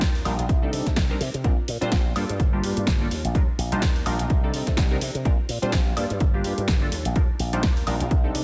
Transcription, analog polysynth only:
0.25 G3 D4 D#4 F4 A#4
0.62 G3 C4 D4 D#4 A4
1.10 G3 C4 D4 D#4 A#4
1.44 G3 C4 D4 F4 A#4
1.81 G3 C4 D4 F4 C5
2.16 G3 A#3 D4 F4 A4
2.53 G3 A#3 D4 F4 G4
3.01 G3 A#3 D4 F4 A4
3.35 G3 D4 D#4 F4 A#4
3.72 G3 D4 D#4 F4 C5
4.06 G3 D4 D#4 F4 A#4
4.43 G3 C4 D4 D#4 A4
4.91 G3 C4 D4 D#4 A#4
5.25 G3 C4 D4 F4 A#4
5.62 G3 C4 D4 F4 C5
5.96 G3 A#3 D4 F4 A4
6.34 G3 A#3 D4 F4 G4
6.81 G3 A#3 D4 F4 A4
7.16 G3 D4 D#4 F4 A#4
7.53 G3 D4 D#4 F4 C5
7.87 G3 D4 D#4 F4 A#4
8.24 G3 C4 D4 D#4 A4

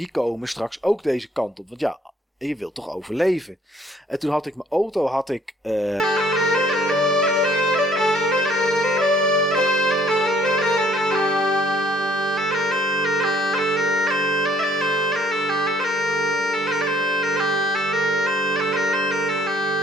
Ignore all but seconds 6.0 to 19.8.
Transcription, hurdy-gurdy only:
Already playing: G2 D3
7.96 G2 D3
12.17 G2 D3
16.35 G2 D3

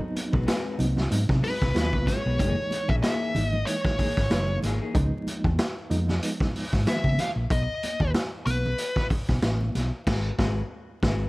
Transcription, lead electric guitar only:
1.44 B4
2.07 C#5
2.89 E5
3.03 E5
3.50 D#5
3.66 C#5
6.89 E5
7.20 F5
7.52 D#5
8.47 B4

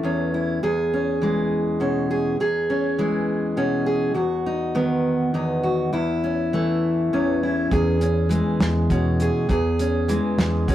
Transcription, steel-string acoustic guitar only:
Already playing: E3 A3 E4
0.03 E2 C#4
0.34 E4
0.63 E2 G#4
0.94 C#4
1.22 E3 G#3
1.80 B2 C#4
2.11 G#4
2.40 E2 G#4
2.70 C#4
2.98 E3 G#3
3.57 B2 C#4
3.86 G#4
4.14 E2 F#4
4.46 D#4
4.75 D#3 B3
5.34 E2 D#4
5.63 F#4
5.93 E2 E4
6.24 C#4
6.53 E3 A3
7.13 E2 C#4
7.43 E4
7.71 E2 G#4
8.02 C#4
8.29 E3 G#3
8.90 B2 C#4
9.22 G#4
9.49 E2 G#4
9.80 C#4
10.08 E3 G#3
10.68 B2 C#4

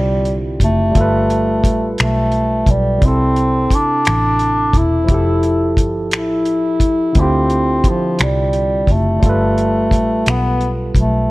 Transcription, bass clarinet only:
Already playing: G3
0.63 A3
2.01 A3
2.70 G3
3.05 C4
3.74 D4
4.77 E4
6.15 E4
7.20 C4
7.89 F3
8.23 G3
8.92 A3
10.30 B3
10.99 A3

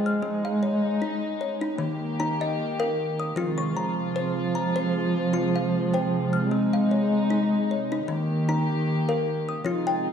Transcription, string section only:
Already playing: G#3 F4
0.23 D#4
1.81 D#3 A#3 G4
3.37 C3 G#3 F4
6.53 D#4
8.08 D#3 A#3 G4
9.67 C3 G#3 F4

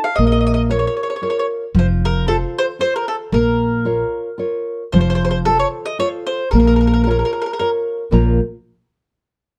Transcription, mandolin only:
0.04 F5
0.16 D#5
0.27 D#5
0.32 D#5
0.41 D#5
0.47 D#5
0.54 D#5
0.71 C#5
0.79 C#5
0.87 C#5
0.97 C#5
1.03 C#5
1.10 C#5
1.16 C#5
1.23 C#5
1.30 C#5
1.39 C#5
1.79 C5
2.05 A#4
2.28 A4
2.59 C5
2.81 C5
2.96 A#4
3.08 A4
3.34 A#4
4.92 C5
5.01 C5
5.10 C5
5.15 C5
5.25 C5
5.31 C5
5.45 A4
5.60 C#5
5.86 D#5
6.00 C#5
6.27 C5
6.51 A#4
6.59 A#4
6.67 A#4
6.76 A#4
6.81 A#4
6.87 A#4
6.93 A#4
7.04 A#4
7.11 A#4
7.19 A#4
7.25 A#4
7.33 A#4
7.42 A#4
7.46 A#4
7.53 A#4
7.59 A#4

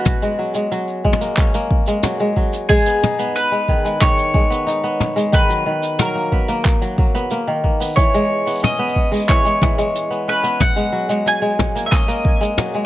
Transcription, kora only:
Already playing: E3 G#3 B3 C#4
0.22 G#3
0.39 F#3
0.55 G#3
0.72 F#3
1.04 G#3
1.21 A#3
1.38 C#4
1.55 A#3
1.88 G#3
2.04 F#3
2.20 G#3
2.36 F#3
2.69 G#3
2.86 B3
3.03 D#4
3.19 B3
3.52 G#3
3.69 D#3
3.85 G#3
4.01 D#3
4.34 G#3
4.50 B3
4.67 D#4
4.84 B3
5.16 G#3
5.32 D#3
5.49 F#3
5.66 D#3
5.99 F#3
6.15 A#3
6.32 B3
6.49 A#3
6.82 F#3
6.99 F#3
7.15 B3
7.31 A#3
7.47 D#3
7.64 A#3
7.80 B3
7.97 E3
8.14 G#3
8.47 B3
8.63 C#4
8.79 B3
9.12 G#3
9.29 E3
9.45 G#3
9.62 E3
9.78 G#3
10.11 B3
10.28 C#4
10.44 B3
10.76 G#3
10.92 F#3
11.09 G#3
11.26 F#3
11.42 G#3
11.75 A#3
11.92 C#4
12.08 A#3
12.41 G#3
12.58 F#3
12.75 G#3

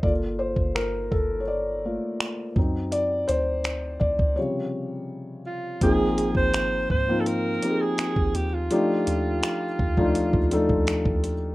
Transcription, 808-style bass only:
0.03 G1
0.57 G1
1.12 G1
2.56 F#2
3.29 D2
4.01 D2
4.19 C#2
5.82 G#1
6.35 G#1
6.90 G#2
8.17 G#1
8.35 D#2
9.07 D#2
9.80 D#2
10.34 D#2
10.70 D#2
11.06 D#2

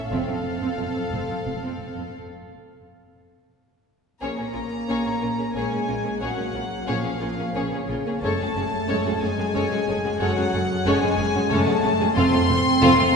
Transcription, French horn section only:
0.11 A3 C4
4.23 A#3
5.57 G#3
6.22 F#3
6.88 F3
7.55 C#3
8.24 A3
9.22 G#3
10.21 F#3
10.88 G#3
11.52 A3
12.18 C4

